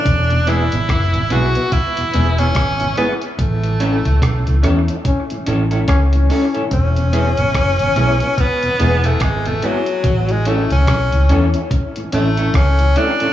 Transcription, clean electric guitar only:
X:1
M:4/4
L:1/16
Q:"Swing 16ths" 1/4=72
K:A
V:1 name="Clean electric guitar"
z2 [B,EG] z3 [B,EG] z3 [B,EG] [B,EG] z2 [B,EG] z | z2 [CEA] z3 [CEA] z3 [CEA] [CEA] z2 [CEA] [CEA] | z2 [B,EG] z3 [B,EG] z3 [B,EG] [B,EG] z2 [B,EG] z | z2 [CEA] z3 [CEA] z3 [CEA] [CEA] z2 [CEA] [CEA] |]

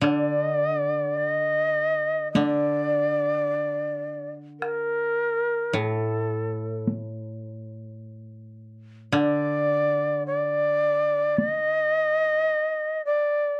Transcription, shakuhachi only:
X:1
M:4/4
L:1/16
Q:1/4=53
K:none
V:1 name="Shakuhachi"
d4 _e4 d6- d z | _B4 A4 z8 | d4 d4 _e6 d2 |]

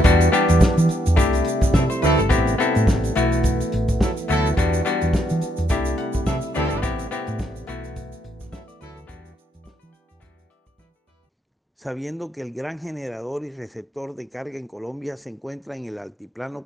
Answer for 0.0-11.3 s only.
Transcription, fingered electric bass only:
X:1
M:4/4
L:1/16
Q:"Swing 16ths" 1/4=106
K:Em
V:1 name="Fingered electric bass" clef=bass
E,,2 z E,, z E, z E,, C,,2 z2 C, z D,, G,,, | A,,,2 z A,, A,,,2 B,,,4 A,,,2 z2 D,,2 | E,,2 z E,, z E, z E,, C,,2 z2 C, z D,, G,,, | A,,,2 z A,, A,,,2 B,,,4 A,,,2 z2 D,,2 |
E,,2 z E,, z E, z E,, E,,2 z2 E, z E,, D,, |]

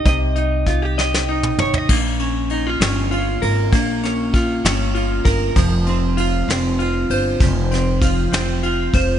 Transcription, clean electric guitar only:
X:1
M:6/8
L:1/16
Q:3/8=65
K:Bbdor
V:1 name="Clean electric guitar"
[C,EGe]2 E2 F G e2 E2 d e | B,2 D2 E F D2 F2 B2 | B,2 D2 F2 D2 F2 B2 | F,2 C2 F2 C2 F2 c2 |
F,2 C2 F2 C2 F2 c2 |]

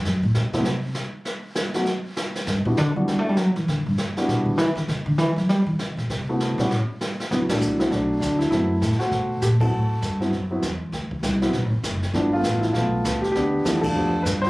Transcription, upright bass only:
X:1
M:4/4
L:1/8
Q:"Swing" 1/4=198
K:Dmix
V:1 name="Upright bass" clef=bass
F,, A,, B,, C,3 z2 | z8 | G,, B,, D, F, (3G, A, G, F, E, | D, G,, z2 B,, D, E, D, |
^C, D, E, F, G, E, C, B,, | C,3 B,, A,, z3 | (3D,, C,, A,,, C,,2 B,,,2 D,,2 | F,,2 A,, z B,,2 _B,,2 |
A,,2 G,,2 F,,2 E,,2 | D,,2 C,,2 (3B,,, A,,, F,,, F,,,2 | G,,,2 A,,,2 B,,,2 ^C,, z | D,,2 E,,2 =F,,2 G,,2 |]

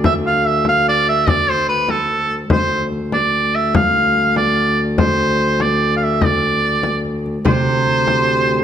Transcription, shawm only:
X:1
M:6/8
L:1/16
Q:3/8=97
K:Dm
V:1 name="Shawm"
e2 f2 e2 f2 d2 e2 | d2 c2 =B2 A4- A/2 z3/2 | c3- c/2 z2 z/2 d4 e2 | f6 d4- d/2 z3/2 |
c6 d3- d/2 f/2 e2 | d8 z4 | c12 |]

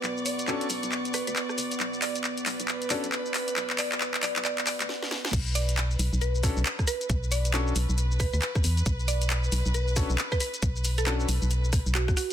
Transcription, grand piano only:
X:1
M:4/4
L:1/16
Q:"Swing 16ths" 1/4=136
K:Bm
V:1 name="Grand piano"
z4 [CDFA]2 z8 z2 | z8 z2 [CDFA] z4 z | z16 | z8 z2 [CDFA] z4 z |
z4 [CDFA]2 z8 z2 | z8 z2 [CDFA] z4 z | z4 [CDFA]2 z8 z2 |]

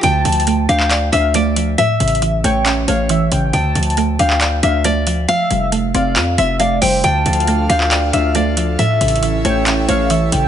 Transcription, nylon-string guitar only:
X:1
M:4/4
L:1/8
Q:1/4=137
K:Dm
V:1 name="Nylon-string guitar"
g3 f2 e d2 | e3 ^c2 c3 | g3 f2 e d2 | f3 d2 e f g |
g3 f2 e d2 | e3 ^c2 c3 |]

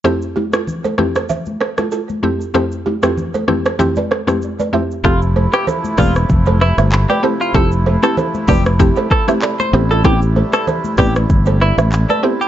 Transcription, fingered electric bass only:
X:1
M:4/4
L:1/16
Q:"Swing 16ths" 1/4=96
K:Flyd
V:1 name="Fingered electric bass" clef=bass
z16 | z16 | F,,,3 z3 E,,,2 F,,,3 G,,,2 z3 | F,,,3 z3 F,,,3 z4 z A,,,2- |
A,,,3 z3 A,,,2 G,,,3 A,,,2 z3 |]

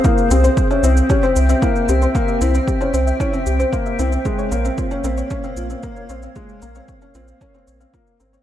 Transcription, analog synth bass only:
X:1
M:4/4
L:1/8
Q:1/4=114
K:Cphr
V:1 name="Analog synth bass" clef=bass
z C,, z C,, z C,, z C,, | z C,, z C,, z C,, z C,, | z B,,, z B,,, z B,,, z B,,, | z B,,, z B,,, z B,,, z A,,, |]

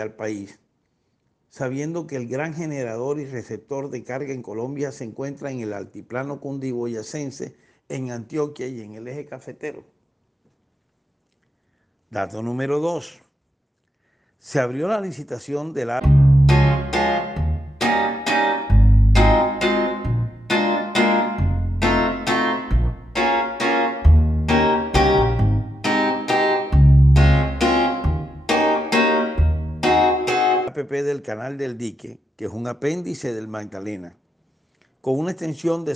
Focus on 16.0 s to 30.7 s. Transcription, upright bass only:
X:1
M:3/4
L:1/8
Q:"Swing" 1/4=135
K:Ab
V:1 name="Upright bass" clef=bass
D,,4 z2 | E,, z4 z | A,,,4 z2 | B,,, z4 z |
F,,,4 z2 | B,,, z4 z | E,,4 C,, B,,, | A,,, z4 z |
D,,4 z2 | E,, z4 z | E,,4 z2 |]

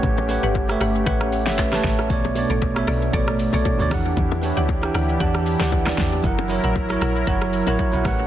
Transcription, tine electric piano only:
X:1
M:4/4
L:1/16
Q:"Swing 16ths" 1/4=116
K:F#phr
V:1 name="Tine electric piano"
[A,GBcf] z [A,GBcf]2 z [A,GBce]2 z [A,GBcf]2 z [A,GBce]2 [A,GBca]2 z | [B,,A,cd]2 [B,,A,cd]2 z [B,,A,ce]2 z [B,,A,cd]2 z [B,,A,cd]2 [B,,A,cd] [E,DGf]2- | [E,DGf] z [E,DGc]2 z [E,DGg]2 z [E,DGa]2 z [E,DGf]2 [E,DGd]2 z | [F,E^Af]2 [F,EAc]2 z [F,EAc]2 z [F,EAc]2 z [F,EAc]2 [F,EAf] [=A,GBcf]2 |]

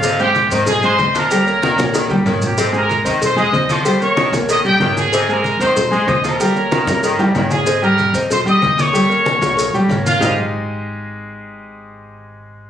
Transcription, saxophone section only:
X:1
M:4/4
L:1/8
Q:1/4=189
K:Ab
V:1 name="Saxophone section" clef=bass
C,3 E,2 A,2 F,- | F,2 E,2 E,2 E,2 | C,3 E,2 A,2 F,- | F,2 E,2 E,2 E,2 |
C,3 E,2 A,2 F,- | F,2 E,2 E,2 E,2 | z8 | z8 |
z8 | z8 |]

